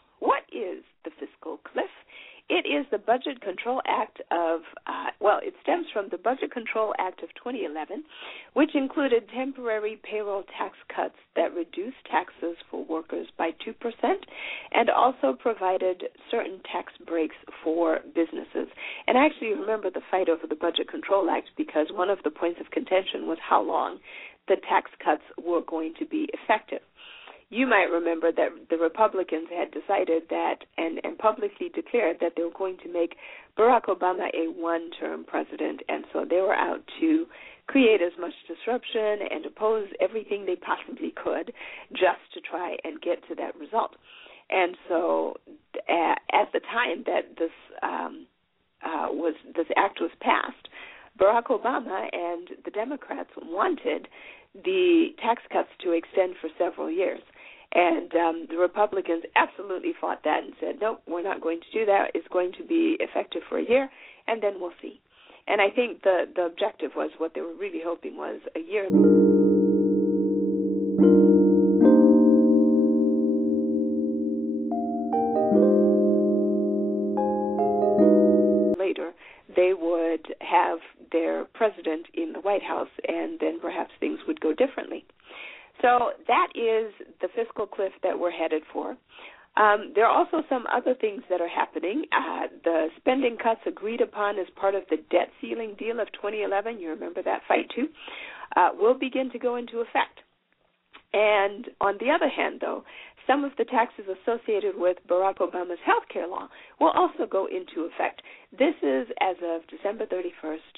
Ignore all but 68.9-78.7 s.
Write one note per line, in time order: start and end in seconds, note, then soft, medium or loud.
68.90 68.93 G3 medium
68.90 70.50 G3 medium
68.90 68.94 D4 medium
68.90 68.95 D#4 medium
68.90 68.96 F4 medium
68.90 69.04 A#4 loud
68.94 70.51 D4 medium
68.94 70.52 D#4 medium
68.94 70.52 F4 medium
68.94 69.03 G#4 medium
69.04 70.56 A#4 medium
70.99 71.82 G3 medium
70.99 71.81 D4 medium
70.99 71.82 D#4 medium
70.99 71.83 F4 medium
71.03 71.84 A#4 loud
71.81 73.38 A#3 medium
71.81 73.39 D4 medium
71.81 73.39 D#4 medium
71.81 73.40 G4 medium
71.85 73.40 C5 loud
74.72 75.10 F5 medium
75.13 75.34 A#4 medium
75.13 75.34 G5 medium
75.36 75.54 G4 medium
75.36 75.74 D#5 medium
75.51 77.08 G#3 medium
75.51 77.09 D#4 medium
75.51 77.10 F4 medium
75.51 77.10 G4 medium
75.56 75.61 B4 medium
75.62 77.14 C5 medium
77.17 77.56 C5 medium
77.17 77.56 G#5 medium
77.59 77.80 G#4 medium
77.59 77.80 F5 medium
77.82 78.20 G4 medium
77.82 77.97 D#5 medium
77.98 78.74 G#3 medium
77.98 78.01 D#4 medium
77.98 78.74 D#4 medium
77.98 78.74 E4 medium
77.98 78.74 F#4 medium
77.98 78.74 D#5 medium
78.02 78.74 B4 medium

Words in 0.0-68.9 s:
What is the fiscal cliff? It is the Budget Control Act of, uh, well, it stems from the Budget Control Act of 2011, which included temporary payroll tax cuts that reduced taxes for workers by 2% and also provided certain tax breaks for businesses. And I actually remember the fight over the Budget Control Act because one of the points of contention was how long the tax cuts were going to be effective you might remember that the Republicans had decided that and, and publicly declared that they were going to make Barack Obama a one term president. And so they were out to create as much disruption and oppose everything they possibly could just to try and get to that result. And so at, the time that this um, uh, was this act was passed, Barack Obama and the Democrats wanted the tax cuts to extend for several years. And um, the Republicans absolutely fought that and said, nope, we're not going to do that. It's going to be effective for a year, and then we'll see. And I think the the objective was what they were really hoping was a year